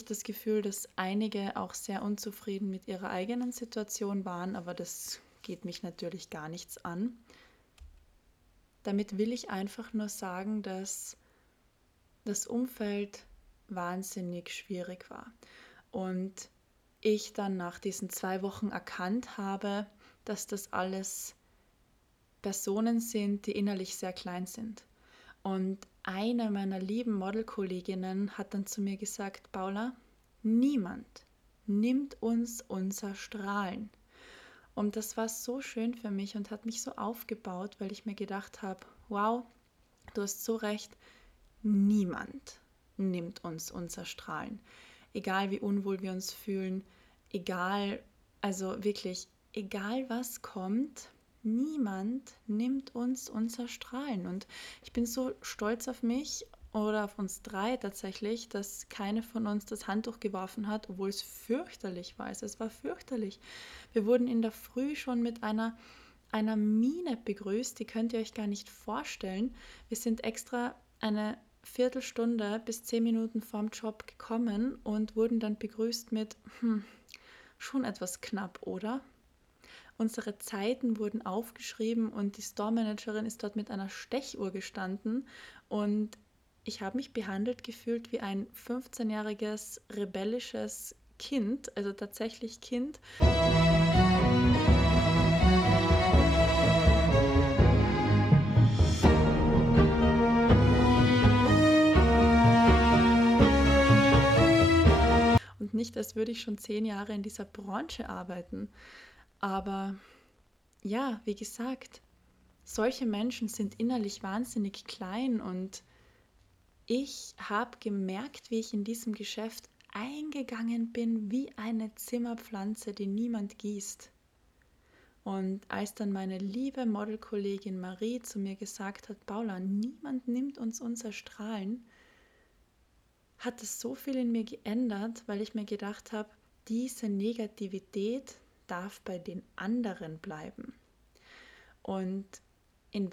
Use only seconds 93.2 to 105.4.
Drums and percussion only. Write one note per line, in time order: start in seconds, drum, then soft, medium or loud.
93.22 taiko loud
93.95 taiko medium
94.43 taiko low soft
94.67 taiko loud
95.41 taiko medium
95.89 taiko low soft
96.13 taiko loud
96.86 taiko medium
97.35 taiko low soft
97.59 taiko loud
98.32 taiko mid medium
98.56 taiko low-mid medium
98.79 taiko low medium
99.04 taiko loud
99.53 taiko low-mid medium
99.77 taiko medium
100.50 taiko loud
100.98 taiko low-mid medium
101.23 taiko medium
101.95 taiko loud
102.43 taiko low-mid medium
102.68 taiko loud
103.40 taiko loud
103.89 taiko low-mid medium
104.13 taiko low-mid loud
104.37 taiko low-mid medium
104.61 taiko low loud
104.85 taiko loud
105.34 taiko low-mid medium